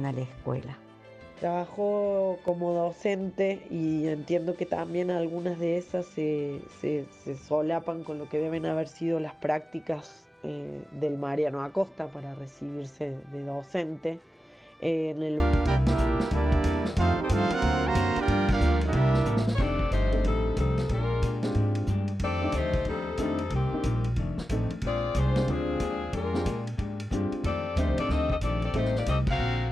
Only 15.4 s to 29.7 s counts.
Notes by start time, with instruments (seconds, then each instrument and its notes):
Already playing: upright bass D2, trombone section D3 G3 A#3 D4 F4, hollow-body jazz guitar G3 D4 F4 A#4, trumpet section D4 G4 A#4 F5
15.53 kick, ride
15.65 upright bass C2, hollow-body jazz guitar C3 A#3 E4 A4, trombone section G3 A#3 E4 G4, trumpet section E4 A#4 D5 G5, kick, ride
15.86 trombone section G3 A#3 E4, trumpet section D4 G4 A#4 E5, snare, ride
15.97 upright bass A#1, hollow-body jazz guitar C3 A#3 E4 A4, hi-hat pedal
16.19 muted upright bass stroke, snare
16.31 upright bass D2, hollow-body jazz guitar C3 A#3 E4 A4, trombone section G3 A#3 D4, trumpet section A#3 E4 G4 D5, kick, ride
16.52 kick, ride
16.64 upright bass E2, hollow-body jazz guitar C3 A#3 E4 A4, kick, hi-hat pedal, ride
16.85 snare
16.96 upright bass F2, hollow-body jazz guitar F2 D#3 A3 D4, trombone section D#3 A3 C4 D4 F4 G4, trumpet section D#4 A4 C5 F5, kick, ride
17.17 trombone section C4 D#4 G4, trumpet section D#4 A4 C5 G5, muted upright bass stroke
17.29 hollow-body jazz guitar F2 D#3 A3 D4, upright bass G2, trombone section A3 C4 F4, trumpet section D#4 A4 C5 F5, kick, hi-hat pedal, ride
17.50 trombone section F#3 A#3 C4, trumpet section C4 F4 A#4 F#5, muted upright bass stroke, ride
17.62 upright bass D2, hollow-body jazz guitar D3 A#3 C4 F#4, trombone section D3 A#3 C4 F#4, kick, ride
17.85 trombone section C3 F#3 A#3, trumpet section F#4 C5 F5 A#5
17.95 upright bass F#2, hollow-body jazz guitar D3 A#3 C4 F#4, kick, hi-hat pedal, ride
18.16 trombone section A#3 D4 G4, muted upright bass stroke, ride
18.21 trumpet section F4 A#4 D5 G5
18.27 upright bass G2, hollow-body jazz guitar G2 F3 A#3 D4, trombone section G3 F4, kick, ride
18.49 trombone section A#3 D4 F4, trumpet section D4 G4 A#4 F5, kick, crash
18.60 upright bass D2, hollow-body jazz guitar G2 F3 A#3 D4, hi-hat pedal
18.81 trombone section G3 A#3 E4, ride
18.86 trumpet section D4 G4 A#4 E5
18.93 upright bass C2, hollow-body jazz guitar C3 A#3 E4 A4, trombone section G3 E4, kick, ride
19.14 snare
19.25 upright bass A1, hollow-body jazz guitar C3 A#3 E4 A4, hi-hat pedal
19.37 snare
19.47 snare
19.55 upright bass F1, hollow-body jazz guitar F2, grand piano A3 C4, saxophone section C#5, kick, snare, crash
19.59 hollow-body jazz guitar D#3 A3 D4, saxophone section C4 G4 A4 D5, grand piano D4 D#4 G4
19.79 kick
19.91 upright bass G1, hollow-body jazz guitar F2 D#3 A3 D4, saxophone section A3 D#4 G4 C5, kick, hi-hat pedal, ride
20.11 grand piano A3 C4 D4 D#4 A4, ride
20.24 upright bass A1, hollow-body jazz guitar F2 D#3 A3 D4, saxophone section G3 C4 D#4 A4, kick, ride
20.57 upright bass C2, hollow-body jazz guitar F2 D#3 A3 D4, saxophone section G3 C4 D#4 A4, kick, hi-hat pedal, ride
20.77 snare, ride
20.89 upright bass A#1, hollow-body jazz guitar A#2 G#3 D4 G4, saxophone section G#3 D4 F4 A#4, kick, ride
21.22 upright bass A#2, hollow-body jazz guitar A#2 G#3 D4 G4, kick, hi-hat pedal, ride
21.43 grand piano G#3 C4 D4 F4 G4, snare, ride
21.54 upright bass G#2, hollow-body jazz guitar A#2 G#3 D4 G4, kick, ride
21.75 ride
21.86 upright bass G2, hollow-body jazz guitar A#2 G#3 D4 G4, kick, hi-hat pedal
22.08 ride
22.19 upright bass F2, hollow-body jazz guitar F2 D#3 A3 D4, saxophone section A4 D5, kick, ride
22.24 saxophone section C4 G4
22.41 grand piano A3 C4 D4 D#4 G4
22.52 upright bass D2, hollow-body jazz guitar F2 D#3 A3 D4, saxophone section C5, kick, hi-hat pedal, ride
22.56 saxophone section A3 D#4 G4
22.73 kick, ride
22.85 upright bass D#2, hollow-body jazz guitar F2 D#3 A3 D4, saxophone section G3, kick, ride
22.89 saxophone section C4 D#4 A4
23.17 upright bass F2, hollow-body jazz guitar F2 D#3 A3 D4, saxophone section G3 C4 D#4 A4, grand piano A3 C4 D4 D#4 A4, kick, hi-hat pedal, ride
23.38 ride
23.50 upright bass C2, hollow-body jazz guitar C3 G3 A#3 D#4, saxophone section A#3, kick, ride
23.54 saxophone section D#3 C4 G4
23.72 grand piano A#3 C4 D4 D#4 G4, muted upright bass stroke
23.83 upright bass A#1, hollow-body jazz guitar C3 G3 A#3 D#4, kick, hi-hat pedal, ride
24.04 ride
24.16 upright bass F1, hollow-body jazz guitar F2 D#3 A3 D4, kick, ride
24.37 muted upright bass stroke, snare
24.49 upright bass A1, hollow-body jazz guitar F2 D#3 A3 D4, grand piano A3 C4 D4 D#4 A4, kick, hi-hat pedal, ride
24.70 ride
24.81 upright bass A#1, hollow-body jazz guitar A#2 G#3 D4 G4, kick, ride
24.86 saxophone section C4 F4 G#4 D5
25.14 upright bass C2, hollow-body jazz guitar A#2 G#3 D4 G4, saxophone section G#3 D4 F4 C5, kick, hi-hat pedal, ride
25.36 grand piano G#3 C4 D4 F4 G4, snare, ride
25.48 upright bass D2, hollow-body jazz guitar A#2 G#3 D4 G4, saxophone section F3 C4 D4 G#4, kick, ride
25.80 upright bass D#2, hollow-body jazz guitar A#2 G#3 D4 G4, kick, hi-hat pedal, ride
26.12 upright bass F2, hollow-body jazz guitar A#2 G#3 D4 G4, saxophone section G#3 D4 F4 A#4, kick, ride
26.34 grand piano G#3 C4 D4 F4 G4, snare
26.45 upright bass A#2, hollow-body jazz guitar A#2 G#3 D4 G4, kick, hi-hat pedal, ride
26.67 ride
26.77 upright bass G#2, hollow-body jazz guitar A#2 G#3 D4 G4, kick, ride
27.00 ride
27.11 upright bass G2, hollow-body jazz guitar A#2 G#3 D4 G4, grand piano G#3 C4 D4 F4 G4, kick, hi-hat pedal
27.31 muted upright bass stroke, ride
27.43 hollow-body jazz guitar F2 D#3 A3 D4, upright bass F2, saxophone section C4 G4 A4 D5, kick, ride
27.76 upright bass D#2, hollow-body jazz guitar F2 D#3 A3 D4, grand piano A3 C4 D4 D#4 G4, saxophone section A3 D#4 G4 C5, kick, hi-hat pedal, ride
27.87 upright bass C2
27.97 upright bass A1, saxophone section C4 G4 A4 D5, ride
28.09 upright bass D2, hollow-body jazz guitar F2 D#3 A3 D4, saxophone section C4 G4 A4 D#5, kick, snare
28.30 saxophone section C4 G4 A4 D#5, kick
28.41 upright bass A#1, hollow-body jazz guitar F2 D#3 A3 D4, saxophone section C4 G4 A4 D5, kick, hi-hat pedal, ride
28.62 saxophone section C4 G4 A4 D5, ride
28.74 upright bass A1, hollow-body jazz guitar A2 G3 C4 D#4, grand piano A3 C4 D#4 G4 A4, saxophone section A3 D#4 G4 C5, kick, ride
28.85 snare
28.96 saxophone section A#3 D#4 G4 D5, snare
29.06 upright bass C2, hollow-body jazz guitar A2 G3 C4 D#4, saxophone section C4 G4 A4 D#5, kick, hi-hat pedal, ride
29.27 saxophone section C4 F#4 A#4 F5, kick, crash
29.38 upright bass A#1, hollow-body jazz guitar D3 A#3 C4 F#4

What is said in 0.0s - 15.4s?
a la escuela. Trabajo como docente y entiendo que también algunas de esas se, solapan con lo que deben haber sido las prácticas eh, del Mariano Acosta para recibirse de docente. en el